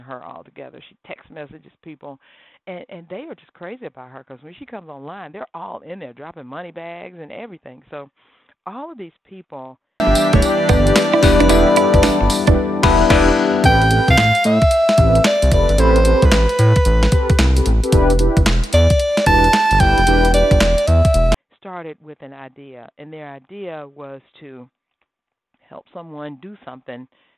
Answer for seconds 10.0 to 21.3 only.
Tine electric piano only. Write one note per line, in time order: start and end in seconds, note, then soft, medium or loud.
10.00 10.25 G3 medium
10.00 10.25 B3 medium
10.00 10.25 D4 medium
10.00 10.25 E4 medium
10.00 10.25 B4 medium
11.22 11.46 G3 loud
11.22 11.46 B3 medium
11.22 11.46 D4 medium
11.22 11.46 E4 medium
11.22 11.46 B4 loud
11.49 12.39 G3 loud
11.49 12.39 B3 medium
11.49 12.39 D4 medium
11.49 12.39 E4 medium
11.49 12.39 A4 loud
12.83 13.03 G3 loud
12.83 13.03 B3 loud
12.83 13.03 D4 loud
12.83 13.03 E4 loud
12.83 13.03 B4 loud
13.10 13.30 G3 loud
13.10 13.30 B3 loud
13.10 13.30 D4 loud
13.10 13.30 E4 loud
13.10 13.30 B4 loud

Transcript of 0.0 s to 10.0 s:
her all together. She text messages people, and and they are just crazy about her because when she comes online, they're all in there dropping money bags and everything. So, all of these people